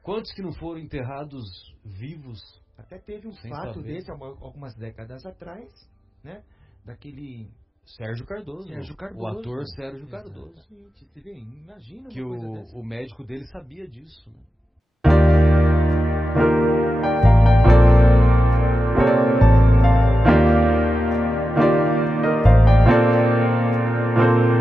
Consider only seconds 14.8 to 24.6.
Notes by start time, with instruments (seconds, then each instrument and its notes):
15.04 fingered electric bass D#2, grand piano D#3 A#3 F4
15.09 grand piano G4 D5
16.35 grand piano D#3 A#3 F4
16.39 grand piano G4 A#4
17.03 grand piano D5 G5
17.23 fingered electric bass A1, grand piano F5 A#5
17.46 grand piano D5 G5
17.64 fingered electric bass A#1, grand piano A#2 A#3 C4
17.69 grand piano A4 D5
18.95 grand piano C3 A#3 C4, muted fingered electric bass stroke
18.99 grand piano A4 C#5
19.07 grand piano D5
19.41 fingered electric bass A1, grand piano A5
19.84 grand piano F5
20.25 fingered electric bass D#2, grand piano D#3 A#3 F4 G4
20.30 grand piano D5
21.56 grand piano D#3 A#3 F4
21.60 grand piano G4 D5
22.23 grand piano A#4 D#5
22.45 fingered electric bass A1, grand piano C5 F5
22.67 grand piano D5 G5
22.86 grand piano A#2 A#3 C4
22.90 grand piano A4 D5
24.16 grand piano A#2 A#3 C4
24.20 grand piano A4 C5